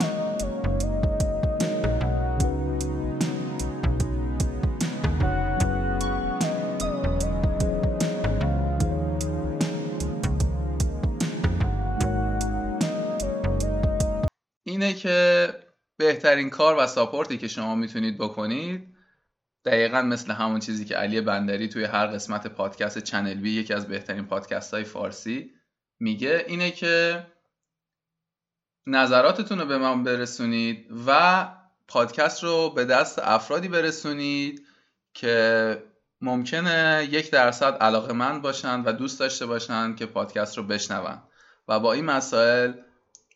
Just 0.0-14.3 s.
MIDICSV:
0, 0, Header, 1, 7, 480
1, 0, Start_track
1, 0, Key_signature, 5, "minor"
1, 0, Tempo, 800000
1, 1442, Time_signature, 4, 2, 24, 8
1, 8568, End_track
2, 0, Start_track
2, 0, Title_t, "Synth pluck"
2, 0, Program_c, 0, 84
2, 0, Note_on_c, 0, 82, 65
2, 0, Note_on_c, 0, 85, 56
2, 1084, Note_off_c, 0, 82, 0
2, 1204, Note_off_c, 0, 85, 0
2, 3605, Note_on_c, 0, 85, 71
2, 4087, Note_on_c, 0, 87, 66
2, 4925, Note_off_c, 0, 85, 0
2, 5406, Note_off_c, 0, 87, 0
2, 8568, End_track
3, 0, Start_track
3, 0, Title_t, "Soft synth lead"
3, 0, Program_c, 1, 80
3, 16, Note_on_c, 1, 75, 105
3, 255, Note_on_c, 1, 73, 90
3, 264, Note_off_c, 1, 75, 0
3, 496, Note_on_c, 1, 75, 109
3, 505, Note_off_c, 1, 73, 0
3, 1209, Note_off_c, 1, 75, 0
3, 1214, Note_on_c, 1, 78, 106
3, 1664, Note_off_c, 1, 78, 0
3, 3137, Note_on_c, 1, 78, 125
3, 3858, Note_on_c, 1, 75, 108
3, 3867, Note_off_c, 1, 78, 0
3, 4095, Note_on_c, 1, 73, 91
3, 4104, Note_off_c, 1, 75, 0
3, 4334, Note_on_c, 1, 75, 110
3, 4343, Note_off_c, 1, 73, 0
3, 5051, Note_on_c, 1, 77, 102
3, 5060, Note_off_c, 1, 75, 0
3, 5527, Note_off_c, 1, 77, 0
3, 6976, Note_on_c, 1, 78, 127
3, 7665, Note_off_c, 1, 78, 0
3, 7692, Note_on_c, 1, 75, 108
3, 7932, Note_on_c, 1, 73, 91
3, 7941, Note_off_c, 1, 75, 0
3, 8174, Note_on_c, 1, 75, 102
3, 8183, Note_off_c, 1, 73, 0
3, 8568, Note_off_c, 1, 75, 0
3, 8568, End_track
4, 0, Start_track
4, 0, Title_t, "Tine electric piano"
4, 0, Program_c, 2, 4
4, 0, Control_c, 2, 64, 127
4, 0, Note_on_c, 2, 56, 62
4, 0, Note_on_c, 2, 63, 59
4, 0, Note_on_c, 2, 66, 57
4, 0, Note_on_c, 2, 70, 57
4, 0, Note_on_c, 2, 73, 72
4, 926, Note_off_c, 2, 56, 0
4, 932, Note_off_c, 2, 63, 0
4, 938, Note_off_c, 2, 66, 0
4, 943, Note_off_c, 2, 70, 0
4, 949, Note_off_c, 2, 73, 0
4, 952, Note_on_c, 2, 56, 50
4, 958, Note_on_c, 2, 63, 46
4, 963, Note_on_c, 2, 66, 48
4, 969, Note_on_c, 2, 70, 48
4, 974, Note_on_c, 2, 73, 49
4, 1013, Note_off_c, 2, 73, 0
4, 1014, Note_on_c, 2, 75, 59
4, 1420, Note_on_c, 2, 49, 69
4, 1431, Note_on_c, 2, 61, 58
4, 1434, Note_off_c, 2, 63, 0
4, 1437, Note_off_c, 2, 56, 0
4, 1441, Note_on_c, 2, 63, 59
4, 1443, Note_off_c, 2, 66, 0
4, 1446, Note_off_c, 2, 70, 0
4, 1451, Control_c, 2, 64, 0
4, 1454, Note_on_c, 2, 66, 59
4, 1466, Note_on_c, 2, 71, 69
4, 1468, Note_off_c, 2, 75, 0
4, 1556, Control_c, 2, 64, 127
4, 3087, Note_off_c, 2, 49, 0
4, 3092, Note_off_c, 2, 61, 0
4, 3098, Note_off_c, 2, 63, 0
4, 3104, Note_off_c, 2, 66, 0
4, 3110, Note_off_c, 2, 71, 0
4, 3112, Note_on_c, 2, 49, 51
4, 3118, Note_on_c, 2, 61, 48
4, 3124, Note_on_c, 2, 63, 47
4, 3130, Note_on_c, 2, 66, 49
4, 3135, Note_on_c, 2, 73, 61
4, 3340, Note_on_c, 2, 54, 65
4, 3345, Note_off_c, 2, 61, 0
4, 3352, Note_on_c, 2, 61, 60
4, 3357, Note_off_c, 2, 49, 0
4, 3363, Note_off_c, 2, 63, 0
4, 3364, Note_on_c, 2, 64, 60
4, 3366, Note_off_c, 2, 66, 0
4, 3369, Note_off_c, 2, 73, 0
4, 3370, Control_c, 2, 64, 0
4, 3375, Note_on_c, 2, 68, 60
4, 3387, Note_on_c, 2, 71, 72
4, 3461, Control_c, 2, 64, 127
4, 4527, Note_off_c, 2, 54, 0
4, 4533, Note_off_c, 2, 61, 0
4, 4539, Note_off_c, 2, 64, 0
4, 4545, Note_off_c, 2, 68, 0
4, 4551, Note_off_c, 2, 71, 0
4, 4551, Note_on_c, 2, 54, 56
4, 4557, Note_on_c, 2, 61, 47
4, 4563, Note_on_c, 2, 52, 50
4, 4568, Note_on_c, 2, 68, 53
4, 4574, Note_on_c, 2, 72, 51
4, 4613, Note_off_c, 2, 72, 0
4, 4613, Note_on_c, 2, 73, 64
4, 5260, Note_on_c, 2, 51, 64
4, 5272, Note_on_c, 2, 63, 60
4, 5277, Note_off_c, 2, 54, 0
4, 5280, Note_off_c, 2, 61, 0
4, 5283, Note_off_c, 2, 52, 0
4, 5284, Note_on_c, 2, 53, 61
4, 5285, Note_off_c, 2, 68, 0
4, 5290, Control_c, 2, 64, 0
4, 5295, Note_on_c, 2, 68, 59
4, 5306, Note_on_c, 2, 72, 56
4, 5308, Note_off_c, 2, 73, 0
4, 5339, Note_off_c, 2, 72, 0
4, 5346, Note_on_c, 2, 73, 70
4, 5396, Control_c, 2, 64, 127
4, 7167, Note_off_c, 2, 51, 0
4, 7173, Note_off_c, 2, 63, 0
4, 7179, Note_off_c, 2, 53, 0
4, 7180, Note_on_c, 2, 56, 66
4, 7185, Note_off_c, 2, 68, 0
4, 7191, Note_on_c, 2, 63, 58
4, 7202, Note_on_c, 2, 66, 59
4, 7210, Note_off_c, 2, 73, 0
4, 7211, Control_c, 2, 64, 0
4, 7215, Note_on_c, 2, 70, 57
4, 7225, Note_on_c, 2, 73, 72
4, 7317, Control_c, 2, 64, 127
4, 8568, Note_off_c, 2, 56, 0
4, 8568, Note_off_c, 2, 63, 0
4, 8568, Note_off_c, 2, 66, 0
4, 8568, Note_off_c, 2, 70, 0
4, 8568, Note_off_c, 2, 73, 0
4, 8568, End_track
5, 0, Start_track
5, 0, Title_t, "Analog synth pad"
5, 0, Program_c, 3, 89
5, 0, Note_on_c, 3, 49, 82
5, 0, Note_on_c, 3, 54, 75
5, 0, Note_on_c, 3, 56, 71
5, 0, Note_on_c, 3, 58, 74
5, 0, Note_on_c, 3, 63, 83
5, 1425, Note_off_c, 3, 58, 0
5, 1444, Note_on_c, 3, 59, 71
5, 3339, Note_off_c, 3, 63, 0
5, 3340, Note_off_c, 3, 54, 0
5, 3360, Note_on_c, 3, 54, 73
5, 3361, Note_on_c, 3, 52, 87
5, 5259, Note_off_c, 3, 59, 0
5, 5262, Note_off_c, 3, 54, 0
5, 5263, Note_off_c, 3, 52, 0
5, 5283, Note_on_c, 3, 58, 71
5, 5284, Note_on_c, 3, 53, 76
5, 5284, Note_on_c, 3, 63, 85
5, 7184, Note_off_c, 3, 53, 0
5, 7205, Note_on_c, 3, 54, 69
5, 8568, Note_off_c, 3, 49, 0
5, 8568, Note_off_c, 3, 54, 0
5, 8568, Note_off_c, 3, 56, 0
5, 8568, Note_off_c, 3, 58, 0
5, 8568, Note_off_c, 3, 63, 0
5, 8568, End_track
6, 0, Start_track
6, 0, Title_t, "FM bass"
6, 0, Program_c, 4, 39
6, 244, Note_on_c, 4, 30, 50
6, 299, Note_off_c, 4, 30, 0
6, 384, Note_on_c, 4, 30, 90
6, 839, Note_off_c, 4, 30, 0
6, 1102, Note_on_c, 4, 34, 86
6, 1193, Note_off_c, 4, 34, 0
6, 1204, Note_on_c, 4, 35, 99
6, 1442, Note_on_c, 4, 37, 103
6, 1451, Note_off_c, 4, 35, 0
6, 1797, Note_off_c, 4, 37, 0
6, 1823, Note_on_c, 4, 35, 50
6, 1863, Note_off_c, 4, 35, 0
6, 2163, Note_on_c, 4, 35, 52
6, 2219, Note_off_c, 4, 35, 0
6, 2302, Note_on_c, 4, 35, 94
6, 2757, Note_off_c, 4, 35, 0
6, 3023, Note_on_c, 4, 39, 94
6, 3113, Note_off_c, 4, 39, 0
6, 3123, Note_on_c, 4, 29, 91
6, 3339, Note_off_c, 4, 29, 0
6, 3363, Note_on_c, 4, 30, 104
6, 3718, Note_off_c, 4, 30, 0
6, 3742, Note_on_c, 4, 28, 46
6, 3782, Note_off_c, 4, 28, 0
6, 4084, Note_on_c, 4, 28, 51
6, 4139, Note_off_c, 4, 28, 0
6, 4223, Note_on_c, 4, 28, 95
6, 4678, Note_off_c, 4, 28, 0
6, 4944, Note_on_c, 4, 32, 95
6, 5033, Note_off_c, 4, 32, 0
6, 5044, Note_on_c, 4, 37, 103
6, 5283, Note_on_c, 4, 39, 104
6, 5292, Note_off_c, 4, 37, 0
6, 5638, Note_off_c, 4, 39, 0
6, 5664, Note_on_c, 4, 37, 47
6, 5704, Note_off_c, 4, 37, 0
6, 6004, Note_on_c, 4, 37, 50
6, 6059, Note_off_c, 4, 37, 0
6, 6142, Note_on_c, 4, 37, 91
6, 6598, Note_off_c, 4, 37, 0
6, 6863, Note_on_c, 4, 41, 86
6, 6953, Note_off_c, 4, 41, 0
6, 6963, Note_on_c, 4, 31, 98
6, 7179, Note_off_c, 4, 31, 0
6, 7204, Note_on_c, 4, 32, 111
6, 7558, Note_off_c, 4, 32, 0
6, 7584, Note_on_c, 4, 30, 48
6, 7624, Note_off_c, 4, 30, 0
6, 7924, Note_on_c, 4, 30, 50
6, 7979, Note_off_c, 4, 30, 0
6, 8063, Note_on_c, 4, 30, 94
6, 8518, Note_off_c, 4, 30, 0
6, 8568, End_track
7, 0, Start_track
7, 0, Title_t, "Drums"
7, 2, Note_on_c, 9, 38, 110
7, 5, Note_on_c, 9, 42, 61
7, 62, Note_off_c, 9, 38, 0
7, 65, Note_off_c, 9, 42, 0
7, 237, Note_on_c, 9, 42, 68
7, 297, Note_off_c, 9, 42, 0
7, 482, Note_on_c, 9, 42, 62
7, 542, Note_off_c, 9, 42, 0
7, 620, Note_on_c, 9, 36, 109
7, 680, Note_off_c, 9, 36, 0
7, 721, Note_on_c, 9, 36, 98
7, 721, Note_on_c, 9, 42, 76
7, 781, Note_off_c, 9, 36, 0
7, 781, Note_off_c, 9, 42, 0
7, 860, Note_on_c, 9, 36, 100
7, 920, Note_off_c, 9, 36, 0
7, 961, Note_on_c, 9, 42, 75
7, 964, Note_on_c, 9, 38, 108
7, 1021, Note_off_c, 9, 42, 0
7, 1024, Note_off_c, 9, 38, 0
7, 1103, Note_on_c, 9, 37, 98
7, 1163, Note_off_c, 9, 37, 0
7, 1441, Note_on_c, 9, 36, 106
7, 1441, Note_on_c, 9, 42, 66
7, 1501, Note_off_c, 9, 36, 0
7, 1501, Note_off_c, 9, 42, 0
7, 1684, Note_on_c, 9, 42, 71
7, 1744, Note_off_c, 9, 42, 0
7, 1924, Note_on_c, 9, 38, 106
7, 1926, Note_on_c, 9, 42, 64
7, 1984, Note_off_c, 9, 38, 0
7, 1986, Note_off_c, 9, 42, 0
7, 2157, Note_on_c, 9, 42, 66
7, 2217, Note_off_c, 9, 42, 0
7, 2301, Note_on_c, 9, 36, 97
7, 2361, Note_off_c, 9, 36, 0
7, 2400, Note_on_c, 9, 42, 59
7, 2401, Note_on_c, 9, 36, 90
7, 2460, Note_off_c, 9, 42, 0
7, 2461, Note_off_c, 9, 36, 0
7, 2639, Note_on_c, 9, 42, 78
7, 2642, Note_on_c, 9, 36, 92
7, 2699, Note_off_c, 9, 42, 0
7, 2701, Note_off_c, 9, 36, 0
7, 2780, Note_on_c, 9, 36, 103
7, 2840, Note_off_c, 9, 36, 0
7, 2883, Note_on_c, 9, 42, 79
7, 2887, Note_on_c, 9, 38, 105
7, 2943, Note_off_c, 9, 42, 0
7, 2947, Note_off_c, 9, 38, 0
7, 3022, Note_on_c, 9, 36, 94
7, 3025, Note_on_c, 9, 37, 103
7, 3082, Note_off_c, 9, 36, 0
7, 3085, Note_off_c, 9, 37, 0
7, 3122, Note_on_c, 9, 36, 90
7, 3182, Note_off_c, 9, 36, 0
7, 3361, Note_on_c, 9, 42, 67
7, 3362, Note_on_c, 9, 36, 100
7, 3421, Note_off_c, 9, 42, 0
7, 3422, Note_off_c, 9, 36, 0
7, 3604, Note_on_c, 9, 42, 71
7, 3664, Note_off_c, 9, 42, 0
7, 3844, Note_on_c, 9, 38, 115
7, 3846, Note_on_c, 9, 42, 65
7, 3904, Note_off_c, 9, 38, 0
7, 3906, Note_off_c, 9, 42, 0
7, 4079, Note_on_c, 9, 42, 68
7, 4139, Note_off_c, 9, 42, 0
7, 4323, Note_on_c, 9, 42, 60
7, 4383, Note_off_c, 9, 42, 0
7, 4461, Note_on_c, 9, 36, 113
7, 4521, Note_off_c, 9, 36, 0
7, 4562, Note_on_c, 9, 42, 75
7, 4563, Note_on_c, 9, 36, 100
7, 4622, Note_off_c, 9, 42, 0
7, 4623, Note_off_c, 9, 36, 0
7, 4701, Note_on_c, 9, 36, 101
7, 4761, Note_off_c, 9, 36, 0
7, 4803, Note_on_c, 9, 42, 78
7, 4806, Note_on_c, 9, 38, 109
7, 4863, Note_off_c, 9, 42, 0
7, 4866, Note_off_c, 9, 38, 0
7, 4945, Note_on_c, 9, 37, 98
7, 5005, Note_off_c, 9, 37, 0
7, 5282, Note_on_c, 9, 42, 66
7, 5283, Note_on_c, 9, 36, 104
7, 5342, Note_off_c, 9, 42, 0
7, 5343, Note_off_c, 9, 36, 0
7, 5524, Note_on_c, 9, 42, 74
7, 5584, Note_off_c, 9, 42, 0
7, 5764, Note_on_c, 9, 38, 111
7, 5766, Note_on_c, 9, 42, 65
7, 5824, Note_off_c, 9, 38, 0
7, 5826, Note_off_c, 9, 42, 0
7, 6002, Note_on_c, 9, 42, 53
7, 6062, Note_off_c, 9, 42, 0
7, 6141, Note_on_c, 9, 36, 92
7, 6141, Note_on_c, 9, 42, 59
7, 6201, Note_off_c, 9, 36, 0
7, 6201, Note_off_c, 9, 42, 0
7, 6241, Note_on_c, 9, 42, 65
7, 6242, Note_on_c, 9, 36, 90
7, 6301, Note_off_c, 9, 42, 0
7, 6302, Note_off_c, 9, 36, 0
7, 6480, Note_on_c, 9, 42, 77
7, 6482, Note_on_c, 9, 36, 97
7, 6540, Note_off_c, 9, 42, 0
7, 6542, Note_off_c, 9, 36, 0
7, 6621, Note_on_c, 9, 36, 99
7, 6681, Note_off_c, 9, 36, 0
7, 6722, Note_on_c, 9, 42, 80
7, 6726, Note_on_c, 9, 38, 104
7, 6782, Note_off_c, 9, 42, 0
7, 6786, Note_off_c, 9, 38, 0
7, 6862, Note_on_c, 9, 36, 91
7, 6865, Note_on_c, 9, 37, 98
7, 6922, Note_off_c, 9, 36, 0
7, 6925, Note_off_c, 9, 37, 0
7, 6962, Note_on_c, 9, 36, 90
7, 7022, Note_off_c, 9, 36, 0
7, 7203, Note_on_c, 9, 36, 101
7, 7203, Note_on_c, 9, 42, 64
7, 7263, Note_off_c, 9, 36, 0
7, 7263, Note_off_c, 9, 42, 0
7, 7445, Note_on_c, 9, 42, 72
7, 7505, Note_off_c, 9, 42, 0
7, 7685, Note_on_c, 9, 38, 106
7, 7687, Note_on_c, 9, 42, 68
7, 7745, Note_off_c, 9, 38, 0
7, 7747, Note_off_c, 9, 42, 0
7, 7918, Note_on_c, 9, 42, 66
7, 7978, Note_off_c, 9, 42, 0
7, 8162, Note_on_c, 9, 42, 63
7, 8222, Note_off_c, 9, 42, 0
7, 8300, Note_on_c, 9, 36, 105
7, 8360, Note_off_c, 9, 36, 0
7, 8401, Note_on_c, 9, 42, 74
7, 8402, Note_on_c, 9, 36, 103
7, 8461, Note_off_c, 9, 42, 0
7, 8462, Note_off_c, 9, 36, 0
7, 8541, Note_on_c, 9, 36, 98
7, 8568, Note_off_c, 9, 36, 0
7, 8568, End_track
0, 0, End_of_file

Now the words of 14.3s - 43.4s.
اینه که بهترین کار و support ی که شما می‌تونید بکنید دقیقا مثل همون چیزی که علی بندری توی هر قسمت پادکست چنل بی یکی از بهترین پادکست های فارسی میگه اینه که نظراتتون رو به من برسونید و پادکست رو به دست افرادی برسونید که ممکنه یک درصد علاقه من باشن و دوست داشته باشن که پادکست رو بشنون. و با این مسائل